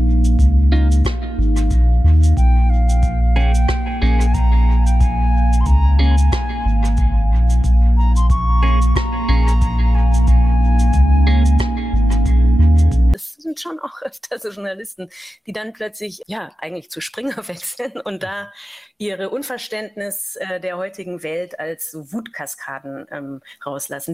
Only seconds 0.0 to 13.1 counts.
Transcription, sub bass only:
0.00 0.36 A#1 loud
0.39 1.02 C#2 medium
1.38 1.72 G#1 medium
1.71 2.00 A#1 medium
2.04 2.33 D#2 medium
2.37 3.66 A#1 medium
4.02 5.64 A#1 medium
5.66 6.30 C#2 medium
6.65 7.32 G#1 medium
7.31 7.61 A#1 medium
7.64 8.93 A#1 medium
9.29 10.91 A#1 loud
10.94 11.57 C#2 medium
11.93 12.27 G#1 medium
12.26 12.55 A#1 medium
12.59 12.88 D#2 medium
12.92 13.14 A#1 medium

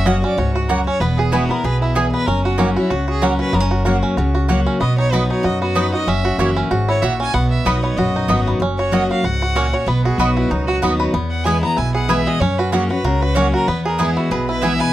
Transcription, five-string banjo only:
0.00 0.20 C#4 medium
0.06 0.37 F#4 medium
0.24 0.67 C#4 medium
0.38 0.54 F#4 medium
0.55 0.68 F#4 medium
0.70 1.01 F#4 medium
0.87 1.01 C#4 medium
1.01 1.47 B3 medium
1.19 1.62 G#4 medium
1.33 1.78 B4 medium
1.51 1.93 B3 medium
1.65 1.95 G#4 medium
1.82 2.25 E4 medium
1.96 2.27 G#4 medium
2.14 2.27 B3 medium
2.28 2.58 C#4 medium
2.45 2.76 F#4 medium
2.59 3.04 C#4 medium
2.77 2.90 F#4 medium
2.90 3.08 F#4 medium
3.08 3.39 F#4 medium
3.22 3.53 C#4 medium
3.39 3.71 F#4 medium
3.53 3.60 B3 medium
3.60 3.85 C#4 medium
3.71 3.85 F#4 medium
3.85 4.17 F#4 medium
4.03 4.46 C#4 medium
4.17 4.35 F#4 medium
4.35 4.49 F#4 medium
4.49 5.44 F#4 medium
4.66 4.80 C#4 medium
4.81 5.12 B3 medium
4.98 5.29 D#4 medium
5.13 5.58 B3 medium
5.30 5.73 D#4 medium
5.44 5.93 F#4 medium
5.62 6.05 B3 medium
5.76 6.07 D#4 medium
5.94 6.24 F#4 medium
6.08 6.53 C#4 medium
6.25 6.39 F#4 medium
6.39 6.70 F#4 medium
6.57 6.99 C#4 medium
6.71 7.02 F#4 medium
6.88 7.31 E4 medium
7.03 7.98 F#4 medium
7.20 7.34 C#4 medium
7.34 7.80 B3 medium
7.66 8.11 B4 medium
7.84 8.26 B3 medium
7.98 8.29 F#4 medium
8.16 8.58 D#4 medium
8.30 8.61 F#4 medium
8.47 8.61 B3 medium
8.62 9.07 C#4 medium
8.79 8.92 F#4 medium
8.93 9.10 F#4 medium
9.11 9.23 F#4 medium
9.24 9.41 F#4 medium
9.42 9.72 F#4 medium
9.56 9.87 C#4 medium
9.73 9.88 F#4 medium
9.88 10.82 B3 medium
10.05 10.36 F#4 medium
10.20 10.65 B4 medium
10.37 10.67 F#4 medium
10.51 10.97 D#4 medium
10.68 11.11 F#4 medium
10.82 11.13 B3 medium
11.00 11.14 B4 medium
11.14 11.60 B3 medium
11.45 11.91 G#4 medium
11.63 12.06 B3 medium
11.77 12.23 E4 medium
11.95 12.26 G#4 medium
12.09 12.41 B4 medium
12.27 12.41 G#4 medium
12.41 12.87 C#4 medium
12.59 12.72 F#4 medium
12.73 12.89 F#4 medium
12.90 13.04 F#4 soft
13.05 13.21 F#4 medium
13.22 13.52 F#4 medium
13.36 13.68 C#4 medium
13.54 13.68 F#4 medium
13.68 13.99 B3 medium
13.85 14.28 G#4 medium
14.00 14.45 B3 medium
14.17 14.48 E4 medium
14.32 14.77 B4 medium
14.49 14.92 E4 medium
14.63 14.92 G#4 medium
14.80 14.92 B4 medium

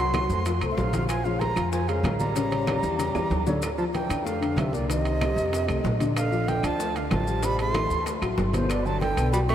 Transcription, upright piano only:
0.00 0.25 F#3 medium
0.00 0.25 F#4 medium
0.00 0.25 F#5 medium
0.31 0.43 A3 medium
0.31 0.44 A4 medium
0.31 0.44 C5 medium
0.46 0.59 F3 medium
0.46 0.59 F4 medium
0.46 0.59 F5 medium
0.62 0.88 A3 medium
0.62 0.88 A4 medium
0.62 0.88 C5 medium
0.94 1.20 F3 medium
0.94 1.20 F4 medium
0.94 1.20 F5 medium
1.25 1.38 F3 medium
1.25 1.38 F4 medium
1.25 1.38 F5 medium
1.41 1.54 G#3 medium
1.41 1.54 G#4 medium
1.41 1.54 A#4 medium
1.56 1.82 F3 medium
1.56 1.83 F4 medium
1.56 1.83 F5 medium
1.89 2.02 G#3 medium
1.89 2.02 G#4 medium
1.89 2.02 A#4 medium
2.04 2.30 G#3 medium
2.04 2.30 G#4 medium
2.04 2.30 A#4 medium
2.35 2.49 C#3 medium
2.35 2.49 C#4 medium
2.35 2.49 C#5 medium
2.51 2.77 C#3 medium
2.51 2.78 C#4 medium
2.51 2.78 C#5 medium
2.83 2.96 E3 medium
2.83 2.96 E4 medium
2.83 2.97 G4 medium
2.98 3.12 C#3 medium
2.98 3.12 C#4 medium
2.98 3.12 C#5 medium
3.15 3.41 E3 medium
3.15 3.41 E4 medium
3.15 3.42 G4 medium
3.46 3.60 D3 medium
3.46 3.59 D4 medium
3.46 3.60 D5 medium
3.78 4.04 F3 medium
3.78 4.04 F4 medium
4.09 4.23 D4 medium
4.09 4.23 D5 medium
4.25 4.38 A3 medium
4.25 4.39 A4 medium
4.41 4.67 D3 medium
4.41 4.67 D4 medium
4.72 4.86 A#3 medium
4.72 4.86 A#4 medium
4.89 5.15 D#3 medium
4.89 5.15 D#4 medium
5.20 5.47 G3 medium
5.20 5.47 G4 medium
5.52 5.66 C4 medium
5.52 5.65 C5 medium
5.68 5.94 A3 medium
5.68 5.94 A4 medium
5.99 6.26 D3 medium
5.99 6.26 D4 medium
6.31 6.58 F3 medium
6.31 6.58 F4 medium
6.64 6.77 D4 medium
6.64 6.77 D5 medium
6.79 6.92 A3 medium
6.79 6.92 A4 medium
6.95 7.21 D3 medium
6.95 7.21 D4 medium
7.27 7.40 G3 medium
7.27 7.40 G4 medium
7.43 7.69 C3 medium
7.43 7.69 C4 medium
7.74 8.00 E3 medium
7.74 8.01 E4 medium
8.06 8.19 A3 medium
8.06 8.19 A4 medium
8.21 8.48 F#3 medium
8.21 8.48 F#4 medium
8.53 8.80 B2 medium
8.53 8.80 B3 medium
8.85 9.11 D3 medium
8.85 9.12 D4 medium
9.16 9.30 B3 medium
9.16 9.30 B4 medium
9.33 9.46 F#3 medium
9.33 9.46 F#4 medium
9.48 9.54 B2 medium
9.48 9.54 B3 medium

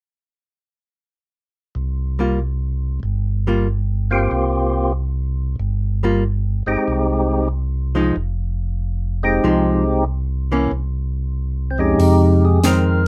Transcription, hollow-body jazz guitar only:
2.19 2.38 G3 soft
2.19 2.39 A#3 soft
2.19 2.39 F4 soft
3.47 3.66 G3 soft
3.47 3.67 A#3 soft
3.47 3.67 F4 medium
6.03 6.22 G3 soft
6.03 6.23 A#3 medium
6.03 6.23 F4 soft
7.95 8.14 F3 soft
7.95 8.14 G#3 medium
7.95 8.15 D#4 medium
9.44 9.83 F3 medium
9.44 9.83 G#3 medium
9.44 9.83 D#4 medium
10.52 10.70 E3 soft
10.52 10.71 A#3 medium
10.52 10.71 C#4 medium
12.64 13.02 D#3 soft
12.64 13.03 G#3 soft
12.64 13.03 C4 medium

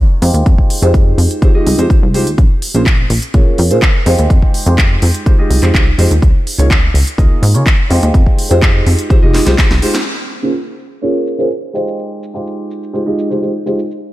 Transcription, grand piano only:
0.21 0.79 G#3 medium
0.21 0.80 D#4 medium
0.21 0.80 F4 medium
0.21 0.80 G4 medium
0.21 0.80 C5 medium
0.82 1.39 G#3 medium
0.82 1.39 D#4 medium
0.82 1.39 F4 medium
0.82 1.40 G4 medium
0.82 1.40 C5 medium
1.42 1.49 G#3 medium
1.42 1.49 D#4 medium
1.42 1.49 F4 medium
1.42 1.49 G4 medium
1.42 1.49 C5 loud
1.54 1.75 G#3 medium
1.54 1.76 D#4 medium
1.54 1.76 F4 medium
1.54 1.76 G4 medium
1.54 1.76 D#5 loud
1.78 1.85 G#3 medium
1.78 1.85 D#4 medium
1.78 1.85 F4 medium
1.78 1.85 G4 medium
1.78 1.85 C5 loud
1.90 1.97 D#4 medium
2.14 2.25 G#3 medium
2.14 2.25 D#4 medium
2.14 2.25 F4 medium
2.14 2.25 G4 medium
2.14 2.25 C5 loud
2.74 2.81 A#3 medium
2.74 2.81 C#4 medium
2.74 2.81 F4 medium
2.74 2.81 G#4 medium
2.74 2.81 C5 medium
3.34 3.68 A#3 medium
3.34 3.68 C#4 medium
3.34 3.68 F4 medium
3.34 3.68 G#4 medium
3.34 3.68 C#5 medium
3.70 3.77 A#3 medium
3.70 3.77 C#4 medium
3.70 3.77 F4 medium
3.70 3.77 G#4 medium
3.70 3.77 C5 medium
4.06 4.63 G#3 medium
4.06 4.64 D#4 medium
4.06 4.64 F4 medium
4.06 4.64 G4 medium
4.06 4.64 C5 medium
4.66 5.23 G#3 medium
4.66 5.23 D#4 medium
4.66 5.24 F4 medium
4.66 5.24 G4 medium
4.66 5.24 C5 medium
5.26 5.33 G#3 medium
5.26 5.33 D#4 medium
5.26 5.33 F4 medium
5.26 5.33 G4 medium
5.26 5.33 C5 loud
5.38 5.59 G#3 medium
5.38 5.60 D#4 medium
5.38 5.60 F4 medium
5.38 5.60 G4 medium
5.38 5.60 D#5 loud
5.62 5.69 G#3 medium
5.62 5.69 D#4 medium
5.62 5.69 F4 medium
5.62 5.69 G4 medium
5.62 5.69 C5 loud
5.74 5.81 G#3 medium
5.98 6.09 G#3 medium
5.98 6.09 D#4 medium
5.98 6.09 F4 medium
5.98 6.09 G4 medium
5.98 6.09 C5 loud
6.58 6.65 A#3 medium
6.58 6.65 D#4 medium
6.58 6.65 F4 medium
6.58 6.65 G#4 medium
6.58 6.65 C#5 medium
7.18 7.52 A#3 medium
7.18 7.52 D#4 medium
7.18 7.52 F4 medium
7.18 7.52 G#4 medium
7.18 7.52 D#5 medium
7.54 7.61 A#3 medium
7.54 7.61 D#4 medium
7.54 7.61 F4 medium
7.54 7.61 G#4 medium
7.54 7.61 C#5 medium
7.89 8.47 G#3 medium
7.89 8.47 D#4 medium
7.89 8.48 F4 medium
7.89 8.48 G4 medium
7.89 8.48 C5 medium
8.49 9.07 G#3 medium
8.49 9.07 D#4 medium
8.49 9.07 F4 medium
8.49 9.08 G4 medium
8.49 9.08 C5 medium
9.10 9.17 G#3 loud
9.10 9.17 D#4 medium
9.10 9.17 F4 medium
9.10 9.17 G4 medium
9.10 9.17 C5 loud
9.22 9.43 G#3 loud
9.22 9.43 D#4 medium
9.22 9.44 F4 medium
9.22 9.44 G4 medium
9.22 9.44 D#5 loud
9.46 9.53 G#3 medium
9.46 9.53 D#4 medium
9.46 9.53 F4 medium
9.46 9.53 G4 medium
9.46 9.53 C5 loud
9.58 9.65 D#4 medium
9.82 9.93 G#3 medium
9.82 9.93 D#4 medium
9.82 9.93 F4 medium
9.82 9.93 G4 medium
9.82 9.93 C5 loud
10.42 10.49 A#3 medium
10.42 10.49 C#4 medium
10.42 10.49 F4 medium
10.42 10.49 G#4 medium
10.42 10.49 C5 medium
11.02 11.35 A#3 medium
11.02 11.36 C#4 medium
11.02 11.36 F4 medium
11.02 11.36 G#4 medium
11.02 11.36 C#5 medium
11.38 11.45 A#3 medium
11.38 11.45 C#4 medium
11.38 11.45 F4 medium
11.38 11.45 G#4 medium
11.38 11.45 C5 medium
11.73 12.31 G#3 medium
11.73 12.31 D#4 medium
11.73 12.32 F4 medium
11.73 12.32 G4 medium
11.73 12.32 C5 medium
12.34 12.91 G#3 medium
12.34 12.91 D#4 medium
12.34 12.91 F4 medium
12.34 12.92 G4 medium
12.34 12.92 C5 medium
12.93 13.01 G#3 medium
12.93 13.01 D#4 medium
12.93 13.01 F4 medium
12.93 13.01 G4 medium
12.93 13.01 C5 loud
13.06 13.27 G#3 medium
13.06 13.27 D#4 medium
13.06 13.27 F4 medium
13.06 13.28 G4 medium
13.06 13.28 D#5 loud
13.30 13.37 G#3 medium
13.30 13.37 D#4 medium
13.30 13.37 F4 medium
13.30 13.37 G4 medium
13.30 13.37 C5 loud
13.42 13.49 G#3 medium
13.42 13.49 D#4 medium
13.42 13.49 F4 medium
13.42 13.49 G4 medium
13.42 13.49 C5 medium
13.66 13.77 G#3 medium
13.66 13.77 D#4 medium
13.66 13.77 F4 medium
13.66 13.77 G4 medium
13.66 13.77 C5 medium

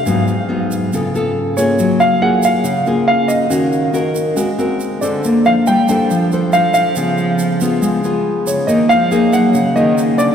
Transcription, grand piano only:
0.00 1.09 F5 medium
1.57 2.01 C#5 medium
2.00 2.20 F5 medium
2.22 2.42 F#5 medium
2.45 2.84 F5 medium
3.08 3.30 F5 medium
3.28 4.54 D#5 medium
5.01 5.46 D5 medium
5.46 5.51 F5 medium
5.67 5.88 G5 medium
5.89 6.28 G5 medium
6.53 6.72 F5 medium
6.74 7.99 F5 medium
8.47 8.69 C#5 medium
8.67 8.90 D#5 medium
8.89 9.34 F5 loud
9.33 9.77 F#5 medium
9.76 10.20 D#5 medium
10.18 10.34 D5 medium

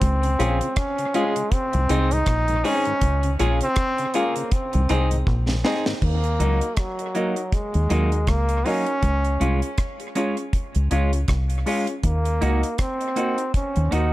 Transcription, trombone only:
0.00 0.79 C4 loud
0.78 1.17 C#4 loud
1.16 1.55 G#3 medium
1.53 2.14 C4 loud
2.13 2.68 D#4 loud
2.66 3.33 C#4 loud
3.63 4.18 C4 loud
4.17 4.56 A#3 medium
4.54 5.28 C4 medium
6.04 6.81 A#3 medium
6.80 7.56 F#3 medium
7.54 8.30 G#3 medium
8.29 8.68 A#3 loud
8.67 9.79 C#4 loud
12.05 12.81 A#3 medium
12.80 13.55 C4 loud
13.55 13.95 C#4 medium
13.93 14.12 D#4 loud

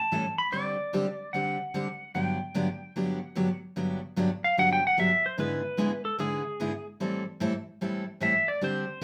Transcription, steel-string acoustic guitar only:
0.12 0.24 A2 medium
0.12 0.24 E3 medium
0.12 0.24 G3 medium
0.12 0.24 C#4 medium
0.12 0.24 E4 medium
0.12 0.24 A4 medium
0.52 0.75 D3 medium
0.52 0.75 G3 medium
0.52 0.75 C4 soft
0.52 0.76 D4 medium
0.52 0.75 G4 medium
0.93 1.05 D3 medium
0.93 1.05 G3 medium
0.93 1.05 C4 medium
0.93 1.06 D4 medium
0.93 1.06 G4 medium
1.34 1.56 D3 medium
1.34 1.57 G3 medium
1.34 1.57 C4 medium
1.34 1.57 D4 medium
1.34 1.57 G4 medium
1.74 1.86 D3 medium
1.74 1.86 G3 medium
1.74 1.86 C4 medium
1.74 1.87 D4 medium
1.74 1.87 G4 medium
2.15 2.37 G2 medium
2.15 2.37 D3 medium
2.15 2.37 F#3 medium
2.15 2.38 B3 medium
2.15 2.38 D4 medium
2.15 2.38 G4 medium
2.54 2.67 G2 medium
2.54 2.67 D3 medium
2.54 2.67 F#3 medium
2.54 2.67 B3 medium
2.54 2.67 D4 medium
2.54 2.67 G4 medium
2.96 3.18 G2 medium
2.96 3.18 D3 medium
2.96 3.18 F#3 medium
2.96 3.19 B3 medium
2.96 3.19 D4 medium
2.96 3.19 G4 medium
3.35 3.48 G2 medium
3.35 3.48 D3 medium
3.35 3.48 F#3 medium
3.35 3.48 B3 medium
3.35 3.48 D4 medium
3.35 3.48 G4 medium
3.76 3.99 G2 medium
3.76 3.99 D3 medium
3.76 3.99 F#3 medium
3.76 3.99 B3 medium
3.76 3.99 D4 medium
3.76 3.99 G4 medium
4.16 4.28 G2 medium
4.16 4.29 D3 medium
4.16 4.29 F#3 medium
4.16 4.29 B3 medium
4.16 4.29 D4 medium
4.16 4.29 G4 medium
4.57 4.80 G2 medium
4.57 4.80 D3 medium
4.57 4.80 F#3 medium
4.57 4.80 B3 medium
4.57 4.80 D4 medium
4.57 4.80 G4 medium
4.97 5.09 G2 medium
4.97 5.09 D3 medium
4.97 5.09 F#3 medium
4.97 5.10 B3 medium
4.97 5.10 D4 medium
4.97 5.10 G4 medium
5.38 5.60 G#2 medium
5.38 5.60 D3 medium
5.38 5.61 G#3 medium
5.38 5.61 B3 medium
5.38 5.61 E4 medium
5.38 5.61 G#4 medium
5.77 5.90 G#2 medium
5.77 5.90 D3 medium
5.77 5.90 G#3 medium
5.77 5.90 B3 medium
5.77 5.90 E4 medium
5.77 5.90 G#4 medium
6.18 6.41 G#2 medium
6.18 6.41 D3 medium
6.18 6.41 G#3 medium
6.18 6.41 B3 medium
6.18 6.42 E4 medium
6.18 6.42 G#4 medium
6.60 6.71 G#2 medium
6.60 6.71 D3 medium
6.60 6.72 G#3 medium
6.60 6.72 B3 medium
6.60 6.72 E4 medium
6.60 6.72 G#4 medium
7.00 7.22 A2 medium
7.00 7.23 E3 medium
7.00 7.23 G3 medium
7.00 7.23 C4 medium
7.00 7.23 E4 medium
7.00 7.23 A4 medium
7.40 7.52 A2 medium
7.40 7.52 E3 medium
7.40 7.52 G3 medium
7.40 7.52 C4 medium
7.40 7.53 E4 medium
7.40 7.53 A4 medium
7.81 8.03 A2 medium
7.81 8.03 E3 medium
7.81 8.03 G3 medium
7.81 8.04 C4 medium
7.81 8.04 E4 medium
7.81 8.04 A4 medium
8.20 8.32 A2 medium
8.20 8.33 E3 medium
8.20 8.33 G3 medium
8.20 8.33 C4 medium
8.20 8.33 E4 medium
8.20 8.33 A4 medium
8.61 8.84 D3 medium
8.61 8.84 G3 medium
8.61 8.84 C4 medium
8.61 8.84 D4 medium
8.61 8.84 G4 medium

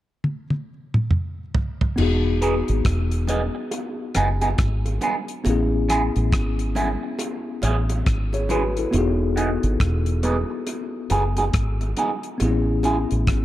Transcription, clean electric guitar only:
2.41 2.53 B3 medium
2.41 2.54 D#4 medium
2.41 2.54 G#4 medium
3.29 3.40 B3 medium
3.29 3.41 D#4 medium
3.29 3.41 G#4 medium
3.55 muted clean electric guitar stroke soft
4.15 4.27 B3 medium
4.15 4.27 D#4 medium
4.15 4.28 G#4 medium
4.42 4.49 B3 medium
4.42 4.48 D#4 medium
4.42 4.48 G#4 medium
5.02 5.14 B3 medium
5.02 5.14 D#4 medium
5.02 5.15 G#4 medium
5.89 6.01 C#4 medium
5.89 6.01 E4 medium
5.89 6.01 G#4 medium
6.76 6.88 C#4 medium
6.76 6.88 E4 medium
6.76 6.88 G#4 medium
7.03 muted clean electric guitar stroke soft
7.63 7.75 C#4 medium
7.63 7.75 E4 medium
7.63 7.76 G#4 medium
8.50 8.62 C#4 medium
8.50 8.62 E4 medium
8.50 8.62 G#4 medium
9.36 9.48 B3 medium
9.36 9.49 D#4 medium
9.36 9.49 G#4 medium
10.23 10.35 B3 medium
10.23 10.35 D#4 loud
10.23 10.36 G#4 medium
10.50 muted clean electric guitar stroke soft
11.11 11.22 B3 medium
11.11 11.23 D#4 medium
11.11 11.23 G#4 medium
11.38 11.44 B3 medium
11.38 11.44 D#4 medium
11.38 11.43 G#4 medium
11.97 12.09 B3 medium
11.97 12.10 D#4 medium
11.97 12.10 G#4 medium
12.84 12.96 C#4 medium
12.84 12.96 E4 medium
12.84 12.96 G#4 medium

